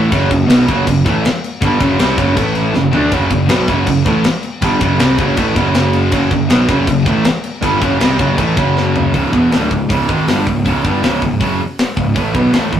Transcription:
Already playing: A1 A2 E3 A3
0.11 F#1 F#2 C#3 F#3, kick, crash
0.31 F#1 F#2 C#3, kick, crash
0.47 B1 B2 F#3 B3, snare, crash
0.67 F#1 F#2 C#3 F#3, kick, crash
0.86 F#1 F#2 C#3, kick, crash
1.04 A1 A2 E3 A3, kick, crash
1.25 snare, crash
1.44 crash
1.61 G1 G2 D3 G3, kick, crash
1.80 F#1 F#2 C#3 F#3, kick, crash
1.98 C2 C3 G3 C4, snare, crash
2.17 F#1 F#2 C#3 F#3, kick, crash
2.36 A1 A2 E3 A3, kick, crash
2.55 crash
2.74 F#1 F#2 C#3, snare
2.92 D2 D3 A3 D4, floor tom
3.11 F#1 F#2 C#3 F#3, kick, crash
3.30 F#1 F#2 C#3, kick, crash
3.49 B1 B2 F#3 B3, snare, crash
3.68 F#1 F#2 C#3 F#3, kick, crash
3.87 F#1 F#2 C#3, kick, crash
4.05 A1 A2 E3 A3, kick, crash
4.24 snare, crash
4.43 crash
4.62 G1 G2 D3 G3, kick, crash
4.81 F#1 F#2 C#3 F#3, kick, crash
4.99 C2 C3 G3 C4, snare, crash
5.18 F#1 F#2 C#3 F#3, kick, crash
5.37 A1 A2 E3 A3, kick, crash
5.56 F#1 F#2 C#3 F#3, kick, crash
5.74 snare, crash
5.93 crash
6.12 F#1 F#2 C#3 F#3, kick, crash
6.31 F#1 F#2 C#3, kick, crash
6.49 B1 B2 F#3 B3, snare, crash
6.68 F#1 F#2 C#3 F#3, kick, crash
6.87 F#1 F#2 C#3, kick, crash
7.06 A1 A2 E3 A3, kick, crash
7.24 snare, crash
7.44 crash
7.62 G1 G2 D3 G3, kick, crash
7.81 F#1 F#2 C#3 F#3, kick, crash
8.00 C2 C3 G3 C4, snare, crash
8.19 F#1 F#2 C#3 F#3, kick, crash
8.37 A1 A2 E3 A3, kick, crash
8.57 F#1 F#2 C#3 F#3, kick, crash
8.77 snare
8.96 floor tom
9.14 C#1 C#2 G#2 C#3, kick, open hi-hat
9.32 E1 E2 B2 E3, kick
9.51 D1 D2 A2 D3, snare, open hi-hat
9.71 C#1 C#2 G#2, kick
9.89 C#1 C#2 G#2 C#3, kick, open hi-hat
10.07 G#1 G#2 D#3 G#3, kick
10.26 G1 G2 D3 G3, snare, open hi-hat
10.46 C#1 C#2 G#2, kick
10.64 C#1 C#2 G#2 C#3, kick, open hi-hat
10.83 G1 G2 D3 G3, kick
11.01 C#1 C#2 G#2 C#3, snare, open hi-hat
11.21 C#1 C#2 G#2, kick
11.40 F#1 F#2 C#3 F#3, kick, open hi-hat
11.78 snare, open hi-hat
11.97 C#1 C#2 G#2, kick
12.14 A1 A2 E3 A3, kick, open hi-hat
12.34 B1 B2 F#3 B3, kick
12.52 A1 A2 E3 A3, snare, open hi-hat
12.71 A1 A2 E3, kick

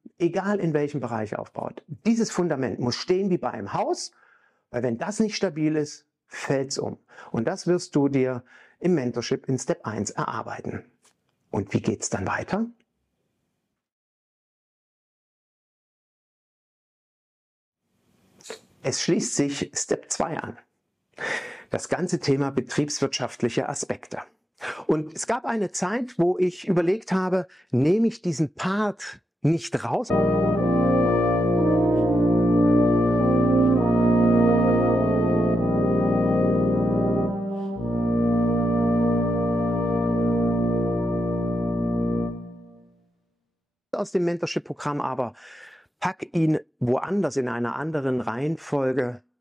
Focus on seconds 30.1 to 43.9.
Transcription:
Already playing: A#1 D#3 G3 A#3 D#5
30.57 A#1 F3 A#3 C4 D5
31.06 A#3
31.55 D#4
32.08 D4 D5
33.20 C4
33.76 F3 A#3 C4 D#5
34.95 A3
35.57 D#3 G3 C4 D#5
37.77 A#1 F3 A#3 D5

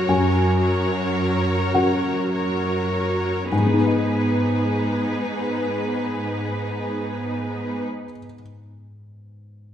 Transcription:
Already playing: F#3 C#4 F#4 A#4 C#5 A#5
0.09 F#2 G#5
0.63 F#3 F#4 A#4 C#5
1.74 F#2 C#4 F#4 A#4 F#5
2.33 F#3 F#4 A#4 C#5
3.52 G#2 B3 D#4 G#4 B4 G#5
3.59 G#3
3.66 B3
3.73 D#4
3.80 B4
3.87 D#5

